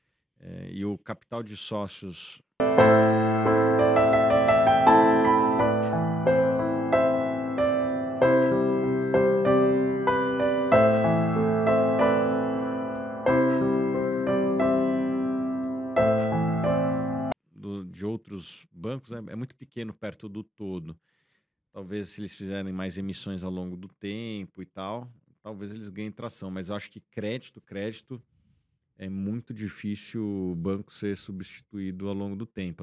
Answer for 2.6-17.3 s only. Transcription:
grand piano
Already playing: A2 A3 C4 A4 B4 C5 D5 E5
2.78 A2 E4 A4 C5
3.45 A3 C4 E4
3.79 D5
3.96 E5
4.13 E5
4.30 D5
4.48 E5
4.67 G5
4.86 A3 C4 E4 A5
5.25 B5
5.59 A2 B4 D5
5.93 E3
6.26 C4 C5
6.59 E4
6.92 C4 C5 E5
7.58 D5
8.21 C3 E4 C5
8.51 G3
8.83 C3
9.14 G3 C5
9.45 C3 G4 D5
10.07 B4
10.40 D5
10.72 A2 C5 E5
11.04 E3
11.36 A3
11.67 C4 E5
11.99 A3 B4 D5
13.26 C3 E4 C5
13.61 G3
13.94 C4
14.27 G3 D5
14.60 C4 G4 E5
15.96 A2 C5 E5
16.32 E3
16.64 C4 D5

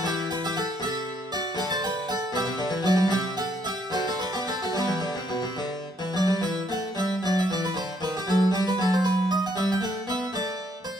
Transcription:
harpsichord
0.03 E3 G4 E5
0.31 B4 G5
0.44 G4 E5
0.57 A4 F#5
0.80 C3 E5
0.84 A4
1.32 F#4 D5
1.55 D3 F#5
1.59 A4
1.70 C5 A5
1.84 B4 G5
2.09 A4 F#5
2.33 B2 G4 E5
2.45 C3
2.58 D3
2.70 E3
2.83 F#3 F#4 D5
2.95 G3
3.08 C3 E5
3.12 G4
3.37 A4 F#5
3.64 G4 E5
3.90 D3 F#4 C5
4.07 C4 A4
4.19 D4 B4
4.33 B3 G4
4.47 C4 A4
4.62 A3 F#4
4.73 G3 G4
4.77 B3
4.87 E3
5.00 D3
5.15 C3
5.29 B2
5.42 C3
5.57 D3
5.99 E3
6.14 F#3 D5
6.27 G3
6.41 E3 E5
6.69 A3 F#5
6.95 G3 E5
7.23 F#3 D5
7.39 E5
7.51 E3 D5
7.65 B4
7.74 D3 C5
8.01 D#3 B4
8.17 G4
8.27 F#3 A4
8.51 G3 G4
8.67 B4
8.78 F#3 A4
8.94 C5
9.05 B4
9.31 D#5
9.46 F#5
9.56 G3 E5
9.72 G5
9.81 A3 F#5
10.07 B3 E5
10.33 A3 D5
10.85 C5

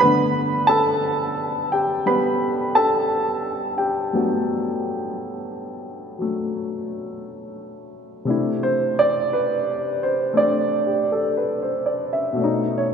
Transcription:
upright piano
0.00 G2 D3 A3 B3 B4 B5
0.67 A4 A5
1.72 G4 G5
2.06 G3 B3 B4 B5
2.75 A4 A5
3.78 G4 G5
4.13 G2 F#3 A3 B3
6.18 F#3 A3
8.25 C3 A3 D4
8.30 E4
8.63 C5
8.99 D5
9.33 B4
10.03 C5
10.33 A3 C4 D4 D5
10.87 G4
11.12 A4
11.37 B4
11.63 C5
11.86 D5
12.13 E5
12.33 B2 A3
12.41 C#4 D#4
12.78 C#5

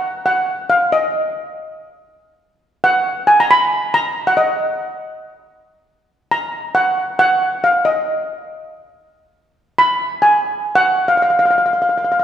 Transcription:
steel pan
Already playing: F#5
0.26 F#5
0.70 F5
0.92 D#5
2.84 F#5
3.27 G#5
3.40 A#5
3.51 B5
3.94 A#5
4.27 F#5
4.37 D#5
6.31 A#5
6.75 F#5
7.19 F#5
7.64 F5
7.85 D#5
9.78 B5
10.22 G#5
10.75 F#5
11.08 F5
11.17 F5
11.22 F5
11.30 F5
11.39 F5
11.46 F5
11.51 F5
11.58 F5
11.66 F5
11.73 F5
11.82 F5
11.89 F5
11.98 F5
12.05 F5
12.12 F5
12.20 F5

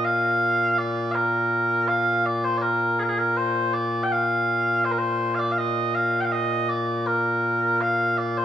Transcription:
bagpipes
Already playing: A#2
0.05 F5
0.78 D5
1.11 A#4 F5
1.88 F5
2.26 D5
2.44 C5
2.57 D5
2.62 A#4
2.99 G#4 A#4
3.09 G#4
3.18 A#4
3.37 C5
3.73 D5
4.03 G5
4.12 F5
4.85 C5
4.91 A#4
4.98 C5
5.35 F5
5.39 D5
5.52 F5
5.58 D#5
5.95 F5
6.21 F5 G5
6.32 D#5
6.69 D5
7.07 A#4
7.81 F5
8.18 D5
8.37 C5

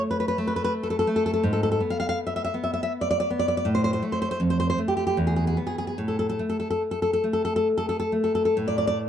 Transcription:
nylon-string guitar
Already playing: A3
0.11 B4
0.20 B4
0.28 B4
0.38 A3
0.47 B4
0.56 B4
0.64 B4
0.83 A4
0.90 A4
0.99 A4
1.07 A3
1.16 A4
1.26 A4
1.34 A4
1.43 G#2
1.53 A4
1.63 A4
1.72 A4
1.80 B3
1.90 F5
2.00 F5
2.09 F5
2.27 E5
2.36 E5
2.44 E5
2.54 B3
2.64 E5
2.74 E5
2.83 E5
3.01 D5
3.11 D5
3.20 D5
3.30 B3
3.39 D5
3.48 D5
3.57 D5
3.65 A2
3.75 C5
3.84 C5
3.93 C5
4.02 A3
4.12 C5
4.22 C5
4.31 C5
4.40 F2
4.50 C5
4.60 C5
4.70 C5
4.78 A3
4.88 G4
4.97 G4
5.07 G4
5.17 E2
5.27 G#4
5.36 G#4
5.47 G#4
5.57 B3
5.67 G#4
5.78 G#4
5.87 G#4
5.98 A2
6.08 A4
6.19 A4
6.29 A4
6.39 A3
6.49 A4
6.60 A4
6.70 A4
6.91 A4
7.02 A4
7.13 A4
7.24 A3
7.33 A4
7.45 A4
7.56 A4
7.78 A4
7.89 A4
8.00 A4
8.12 A3
8.24 A4
8.35 A4
8.45 A4
8.57 A2
8.68 D5
8.78 D5
8.87 D5

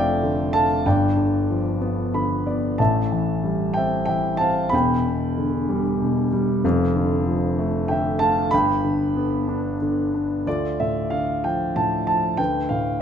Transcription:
grand piano
Already playing: F1 F2 D3 F3 A3 A4 D5 E5 F5 G5
0.23 D3
0.53 A3 F5 A5
0.86 G1 G2 D5 G5
1.17 D3
1.50 F3
1.81 B3
2.14 D3 B5
2.46 B3 D5
2.78 A1 A2 E5 A5
3.12 E3
3.44 G3
3.74 C4 E5 G5
4.05 E3 E5 G5
4.37 C4 F5 A5
4.69 E1 E2 B5
4.74 G5
5.06 B2
5.38 D3
5.69 G3
6.01 B2
6.33 G3
6.64 F1 F2
6.96 D3
7.27 F3
7.59 A3
7.88 D3 E5 G5
8.19 A3 F5 A5
8.51 G1 G2 G5 B5
8.85 D3
9.16 B3
9.48 D4
9.82 D3
10.14 D4
10.47 D2 F4 A4 D5
10.80 A2 E5
11.10 D3 F5
11.44 F3 G5
11.76 A2 A5
12.07 F3 A5
12.37 D2 B4 G5
12.69 A2 F5

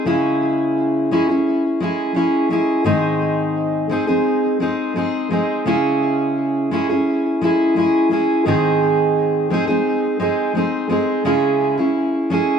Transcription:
steel-string acoustic guitar
0.06 C#3 G#3 C#4 E4 G#4
1.11 G#3 C#4 E4 G#4
1.29 C#4 E4 G#4
1.80 G#3 C#4 E4 G#4
2.14 G#3 C#4 E4 G#4
2.50 G#3 C#4 E4 G#4
2.84 G#2 D#3 G#3 C4 D#4 G#4
3.89 G#3 C4 D#4 G#4
4.07 G#3 C4 D#4 G#4
4.60 G#3 C4 D#4 G#4
4.96 G#3 C4 D#4 G#4
5.31 G#3 C4 D#4 G#4
5.66 C#3 G#3 C#4 E4 G#4
6.71 G#3 C#4 E4 G#4
6.89 C#4 E4 G#4
7.41 G#3 C#4 E4 G#4
7.76 G#3 C#4 E4 G#4
8.11 G#3 C#4 E4 G#4
8.46 G#2 D#3 G#3 C4 D#4 G#4
9.50 G#3 C4 D#4 G#4
9.67 G#3 C4 D#4 G#4
10.20 G#3 C4 D#4 G#4
10.55 G#3 C4 D#4 G#4
10.89 G#3 C4 D#4 G#4
11.25 C#3 G#3 C#4 E4 G#4
11.78 C#4 E4 G#4
12.30 G#3 C#4 E4 G#4

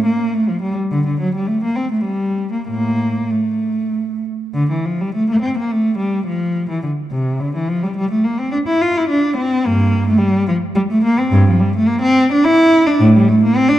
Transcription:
cello
0.05 A#3
0.34 A3
0.49 F3
0.62 G3
0.91 D3
1.06 D3
1.20 F#3
1.35 G3
1.47 A3
1.64 A#3
1.75 C4
1.92 A3
2.05 G3
2.52 A#3
2.68 A2 A#3
3.30 A3
4.54 D3
4.71 E3
4.85 F3
5.01 G3
5.14 A3
5.30 A#3
5.42 C4
5.58 A#3
5.72 A3
5.98 G3
6.27 F3
6.69 E3
6.83 D3
7.11 C3
7.40 D3
7.56 E3
7.68 F3
7.83 G3
7.97 G3
8.11 A3
8.24 A#3
8.39 C4
8.52 D4
8.67 E4
8.81 F4
8.97 E4
9.10 D4
9.37 C4
9.66 G2 A#3
10.07 A3
10.18 G3
10.48 F3
10.76 G3
10.91 A3
11.04 A#3
11.19 C4
11.31 G2
11.47 F3
11.60 G3
11.76 A3
11.87 A#3
12.02 C4
12.32 D4
12.45 E4
12.86 D4
13.00 A2
13.15 G3
13.28 A3
13.43 A#3
13.56 C4
13.68 D4

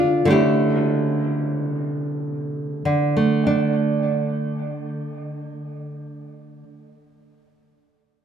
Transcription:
nylon-string guitar
Already playing: D3 A3 D4 F4
0.25 D3 A3
0.29 C#4 E4 G4
2.85 D3
3.17 A3
3.47 D4

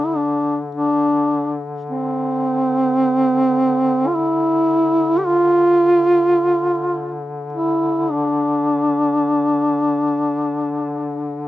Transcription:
duduk
Already playing: D3
0.06 E4
0.16 D4
0.75 D4
1.90 C4
4.07 F4
4.14 E4
5.18 G4
5.26 F4
7.53 E4
8.11 D4

